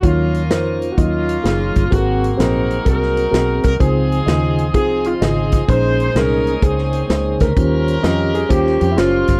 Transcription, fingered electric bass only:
X:1
M:4/4
L:1/8
Q:"Swing" 1/4=127
K:Ebdor
V:1 name="Fingered electric bass" clef=bass
E,,2 F,,2 E,,2 G,,, =G,,, | A,,,2 B,,,2 C,,2 _C,, =C,, | D,,2 E,,2 C,,2 A,,,2 | B,,,2 C,,2 D,,2 D,, =D,, |
E,,2 F,,2 E,, F,, G,,, =G,,, |]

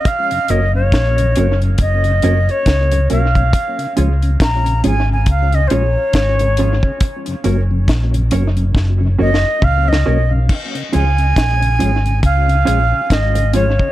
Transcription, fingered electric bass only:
X:1
M:4/4
L:1/16
Q:"Swing 16ths" 1/4=69
K:Dbmix
V:1 name="Fingered electric bass" clef=bass
z2 G,,,2 B,,,2 G,,,2 G,,,2 G,,, z D,,2 C,,2 | z2 D,,2 B,,,2 A,,,2 D,,2 B,,, z A,,,3 z | z2 G,,,2 B,,,2 G,,,2 G,,,2 G,,, z D,,2 C,,2 | z2 D,,2 B,,,2 A,,,2 D,,2 B,,, z A,,,3 z |]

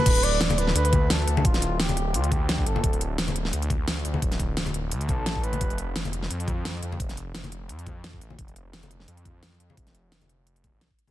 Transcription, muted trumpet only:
X:1
M:4/4
L:1/8
Q:"Swing 16ths" 1/4=173
K:Ddor
V:1 name="Muted trumpet"
B d2 B B2 A2 | F2 G2 F G2 A- | A z6 z | z4 z A2 B- |
B z6 z | z8 | z8 | z8 |]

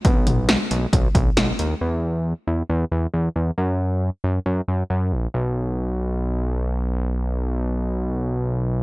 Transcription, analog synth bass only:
X:1
M:4/4
L:1/16
Q:1/4=136
K:F#mix
V:1 name="Analog synth bass" clef=bass
B,,,4- B,,, z B,,,2 B,,,2 B,,,2 B,,,2 D,,2 | E,,4- E,, z E,,2 E,,2 E,,2 E,,2 E,,2 | F,,4- F,, z F,,2 F,,2 F,,2 F,,2 A,,,2 | B,,,16- |
B,,,16 |]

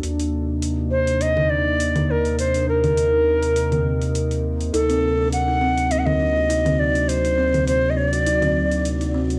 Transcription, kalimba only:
X:1
M:4/4
L:1/16
Q:"Swing 16ths" 1/4=102
K:none
V:1 name="Kalimba"
z16 | z16 | _E C z D z E C z C2 D ^F E C z D | z _E C z C2 D ^F E C z D z E C z |]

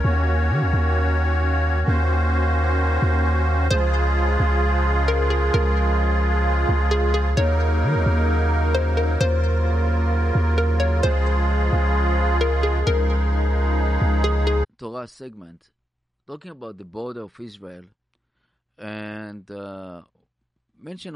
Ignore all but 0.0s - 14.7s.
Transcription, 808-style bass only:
X:1
M:4/4
L:1/16
Q:1/4=131
K:Db
V:1 name="808-style bass" clef=bass
E,,4 E, E,, E,,8- E,,2 | E,,8- E,,2 E,,6 | D,,6 D,,8- D,,2 | D,,8- D,,2 D,,6 |
E,,4 E, E,, E,,8- E,,2 | E,,8- E,,2 E,,6 | D,,6 D,,8- D,,2 | D,,8- D,,2 D,,6 |]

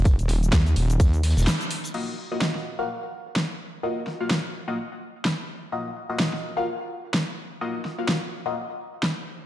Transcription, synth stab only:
X:1
M:4/4
L:1/16
Q:"Swing 16ths" 1/4=127
K:Ebm
V:1 name="Synth stab"
z16 | [B,FGe]2 z [B,FGe]4 [B,FGf] z8 | [B,FGe]2 z [B,FGf]2 z2 [B,FGe] z8 | [B,FGe]2 z [B,FGe]4 [B,FGf] z8 |
[B,FGe]2 z [B,FGf]2 z2 [B,FGe] z8 |]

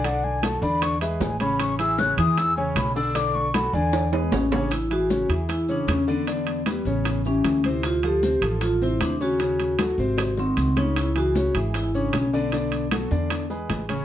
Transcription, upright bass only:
X:1
M:4/4
L:1/8
Q:1/4=154
K:A
V:1 name="Upright bass" clef=bass
B,,,3 E,,3 A,,,2- | A,,,3 E,,3 B,,,2- | B,,,3 E,,3 A,,,2- | A,,,3 E,,3 E,,2- |
E,,3 A,,,3 D,,2- | D,,3 A,,,3 ^D,,2- | ^D,,3 G,,,3 C,,2- | C,,3 G,,,3 B,,,2- |
B,,,3 E,,3 A,,,2 |]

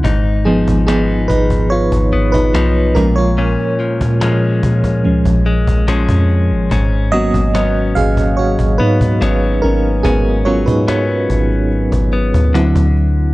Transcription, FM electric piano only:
X:1
M:4/4
L:1/16
Q:1/4=72
K:G#dor
V:1 name="FM electric piano"
z2 [B,G]2 [B,G]2 [DB]2 [Ec]3 [DB]3 [CA] [Ec]- | [Ec]3 z12 z | z2 [Fd]4 [Ge]2 [Fc]2 [DB]4 [CA]2 | [B,G]2 [Ec] [DB]4 z8 z |]
V:2 name="FM electric piano"
z2 [E,B,D]6 z6 [E,G,C]2 | z8 [E,G,C]2 z6 | z2 [F,A,B,C]6 z8 | z2 [F,B,CA]2 z8 [F,=C=E]2 z2 |]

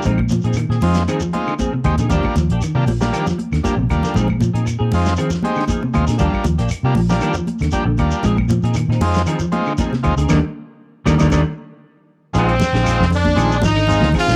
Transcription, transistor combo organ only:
X:1
M:4/4
L:1/16
Q:"Swing 16ths" 1/4=117
K:Bbmix
V:1 name="Transistor combo organ"
z6 [A,CEF]2 z2 [A,CEF]2 z2 [A,CEG] z | [G,B,DF]2 z3 [G,B,DF] z [G,B,DF]2 z3 [G,B,DF] z [G,B,DF]2 | z6 [A,CEF]2 z2 [A,CEG]2 z2 [A,CEF] z | [G,B,DF]2 z3 [G,B,DF] z [G,B,DF]2 z3 [G,B,DG] z [G,B,DF]2 |
z6 [A,CEF]2 z2 [A,CEF]2 z2 [A,CEF] z | [B,DE] z4 z [B,DE] [B,DE] [B,DE] z6 z | [A,CEF]2 z2 [A,CEF]2 z2 [A,CEA]2 z2 [A,CEF]2 z2 |]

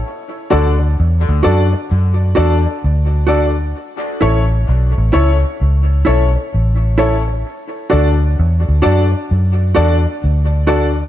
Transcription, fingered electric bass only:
X:1
M:4/4
L:1/16
Q:"Swing 16ths" 1/4=65
K:Dlyd
V:1 name="Fingered electric bass" clef=bass
z2 D,,2 E,, D,, F,, z F,,2 E,, z D,,4 | z2 A,,,2 B,,, A,,, C,, z C,,2 B,,, z A,,,4 | z2 D,,2 E,, D,, F,, z F,,2 E,, z D,,4 |]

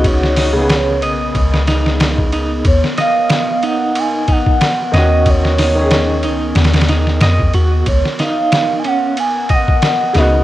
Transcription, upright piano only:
X:1
M:4/4
L:1/16
Q:"Swing 16ths" 1/4=92
K:Ebm
V:1 name="Upright piano"
[D,CG]3 [D,CA]12- [D,CA] | z12 z2 [E,DG]2- | [E,DG]3 [E,DA]12- [E,DA] | z12 z2 [D,CG]2 |]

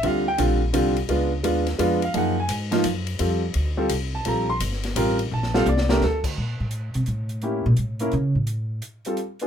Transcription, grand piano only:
X:1
M:3/4
L:1/8
Q:"Swing" 1/4=171
K:Bb
V:1 name="Grand piano"
[D,G,CFf] g [D,G,CF] z [D,G,CF] z | [_A,_CDF] z [A,CDF] z [A,CDF] f | [F,B,E_A_g] _a z [F,B,EF] z2 | [G,CFA] z2 [G,CFA] z a |
[G,CFAb] c' z2 [G,CFB] z | a [G,CFAf] d [A,DGB] A z | z6 | [B,^C=EG] z2 [B,CEB] z2 |
z3 [G,CFA] z [_CDF_A] |]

